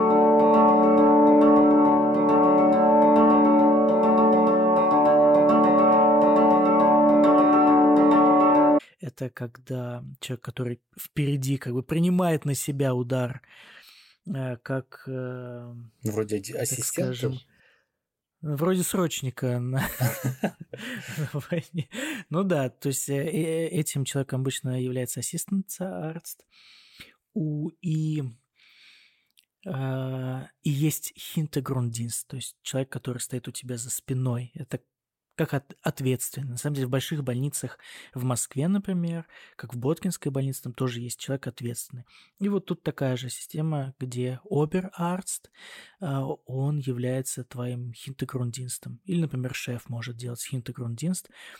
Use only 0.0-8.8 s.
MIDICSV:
0, 0, Header, 1, 2, 480
1, 0, Start_track
1, 0, Tempo, 582524
1, 324, Time_signature, 4, 2, 24, 8
1, 7245, End_track
2, 0, Start_track
2, 0, Title_t, "Hammered dulcimer"
2, 0, Program_c, 0, 15
2, 0, Note_on_c, 0, 54, 70
2, 0, Note_on_c, 0, 57, 88
2, 0, Note_on_c, 0, 69, 60
2, 82, Note_on_c, 0, 50, 55
2, 125, Note_off_c, 0, 54, 0
2, 324, Note_on_c, 0, 54, 75
2, 440, Note_off_c, 0, 57, 0
2, 443, Note_on_c, 0, 57, 89
2, 553, Note_off_c, 0, 54, 0
2, 563, Note_on_c, 0, 54, 65
2, 681, Note_off_c, 0, 69, 0
2, 684, Note_on_c, 0, 69, 67
2, 793, Note_off_c, 0, 50, 0
2, 803, Note_on_c, 0, 50, 71
2, 845, Note_off_c, 0, 54, 0
2, 1045, Note_on_c, 0, 54, 65
2, 1160, Note_off_c, 0, 57, 0
2, 1164, Note_on_c, 0, 57, 87
2, 1276, Note_off_c, 0, 54, 0
2, 1286, Note_on_c, 0, 54, 67
2, 1402, Note_off_c, 0, 69, 0
2, 1405, Note_on_c, 0, 69, 60
2, 1515, Note_off_c, 0, 50, 0
2, 1525, Note_on_c, 0, 50, 62
2, 1565, Note_off_c, 0, 54, 0
2, 1766, Note_on_c, 0, 54, 67
2, 1881, Note_off_c, 0, 57, 0
2, 1885, Note_on_c, 0, 57, 87
2, 1995, Note_off_c, 0, 54, 0
2, 2005, Note_on_c, 0, 54, 53
2, 2123, Note_off_c, 0, 69, 0
2, 2126, Note_on_c, 0, 69, 67
2, 2235, Note_off_c, 0, 50, 0
2, 2245, Note_on_c, 0, 50, 76
2, 2285, Note_off_c, 0, 54, 0
2, 2487, Note_on_c, 0, 54, 65
2, 2598, Note_off_c, 0, 57, 0
2, 2601, Note_on_c, 0, 57, 92
2, 2710, Note_off_c, 0, 54, 0
2, 2720, Note_on_c, 0, 54, 73
2, 2837, Note_off_c, 0, 69, 0
2, 2840, Note_on_c, 0, 69, 65
2, 2948, Note_off_c, 0, 50, 0
2, 2958, Note_on_c, 0, 50, 57
2, 3005, Note_off_c, 0, 54, 0
2, 3201, Note_on_c, 0, 54, 65
2, 3318, Note_off_c, 0, 57, 0
2, 3321, Note_on_c, 0, 57, 81
2, 3438, Note_off_c, 0, 57, 0
2, 3441, Note_on_c, 0, 57, 72
2, 3554, Note_off_c, 0, 54, 0
2, 3564, Note_on_c, 0, 54, 68
2, 3678, Note_off_c, 0, 57, 0
2, 3681, Note_on_c, 0, 57, 66
2, 3915, Note_off_c, 0, 54, 0
2, 3924, Note_on_c, 0, 54, 78
2, 4034, Note_off_c, 0, 50, 0
2, 4044, Note_on_c, 0, 50, 70
2, 4085, Note_off_c, 0, 54, 0
2, 4153, Note_off_c, 0, 50, 0
2, 4163, Note_on_c, 0, 50, 78
2, 4403, Note_on_c, 0, 54, 69
2, 4521, Note_off_c, 0, 57, 0
2, 4524, Note_on_c, 0, 57, 93
2, 4634, Note_off_c, 0, 54, 0
2, 4644, Note_on_c, 0, 54, 84
2, 4763, Note_off_c, 0, 69, 0
2, 4766, Note_on_c, 0, 69, 72
2, 4871, Note_off_c, 0, 50, 0
2, 4881, Note_on_c, 0, 50, 66
2, 4925, Note_off_c, 0, 54, 0
2, 5120, Note_on_c, 0, 54, 82
2, 5238, Note_off_c, 0, 57, 0
2, 5241, Note_on_c, 0, 57, 93
2, 5349, Note_off_c, 0, 54, 0
2, 5359, Note_on_c, 0, 54, 74
2, 5479, Note_off_c, 0, 69, 0
2, 5482, Note_on_c, 0, 69, 75
2, 5590, Note_off_c, 0, 50, 0
2, 5600, Note_on_c, 0, 50, 79
2, 5645, Note_off_c, 0, 54, 0
2, 5841, Note_on_c, 0, 54, 62
2, 5959, Note_off_c, 0, 57, 0
2, 5963, Note_on_c, 0, 57, 104
2, 6072, Note_off_c, 0, 54, 0
2, 6082, Note_on_c, 0, 54, 84
2, 6199, Note_off_c, 0, 69, 0
2, 6202, Note_on_c, 0, 69, 81
2, 6311, Note_off_c, 0, 50, 0
2, 6321, Note_on_c, 0, 50, 70
2, 6365, Note_off_c, 0, 54, 0
2, 6562, Note_on_c, 0, 54, 87
2, 6680, Note_off_c, 0, 57, 0
2, 6684, Note_on_c, 0, 57, 99
2, 6793, Note_off_c, 0, 54, 0
2, 6803, Note_on_c, 0, 54, 65
2, 6920, Note_off_c, 0, 69, 0
2, 6923, Note_on_c, 0, 69, 78
2, 7034, Note_off_c, 0, 50, 0
2, 7044, Note_on_c, 0, 50, 73
2, 7085, Note_off_c, 0, 54, 0
2, 7245, Note_off_c, 0, 50, 0
2, 7245, Note_off_c, 0, 57, 0
2, 7245, Note_off_c, 0, 69, 0
2, 7245, End_track
0, 0, End_of_file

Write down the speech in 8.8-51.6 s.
Это когда человек, который впереди как бы принимает на себя удар, э, как, э, Вроде ассистента. скажем, вроде срочника на войне. Ну да, то есть э, этим человеком обычно является ассистент-арст. У- И и есть хинтегрундинст, то есть человек, который стоит у тебя за спиной. Это как от, ответственный. На самом деле в больших больницах в Москве, например, как в Боткинской больнице, там тоже есть человек ответственный. И вот тут такая же система, где оберарст, а, он является твоим хинтегрундинстом. Или, например, шеф может делать хинтегрундинст,